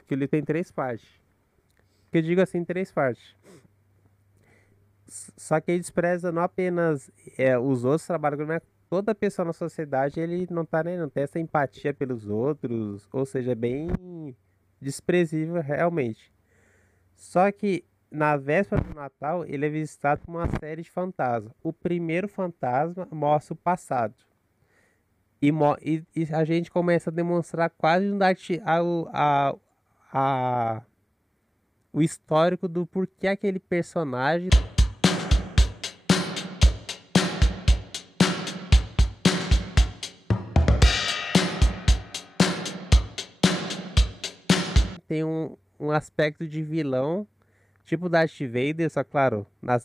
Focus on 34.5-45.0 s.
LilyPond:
\new DrumStaff \with { instrumentName = "Drums" } \drummode { \time 4/4 \tempo 4 = 114 <hh bd>8 <hh bd>8 <hh sn tamb>16 sn16 <hh bd>8 <hh bd>8 hh8 <hh sn tamb>8 hh8 | <hh bd>8 hh8 <hh sn tamb>8 <hh bd>8 <hh bd>8 hh8 <hh sn tamb>8 hh8 | <hh bd>8 <hh bd>8 <hh sn tamb>16 sn16 <hh bd>8 <hh bd>8 hh8 tommh8 toml16 tomfh16 | <cymc bd>8 hh8 <hh sn tamb>8 <hh bd>8 <hh bd>8 hh8 <hh sn tamb>8 hh8 |
<hh bd>8 hh8 <hh sn tamb>8 hh8 <hh bd>8 hh8 <hh sn tamb>8 <hh bd>8 | }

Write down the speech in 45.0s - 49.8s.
tem um, um aspecto de vilão, tipo Darth Vader, só claro, nas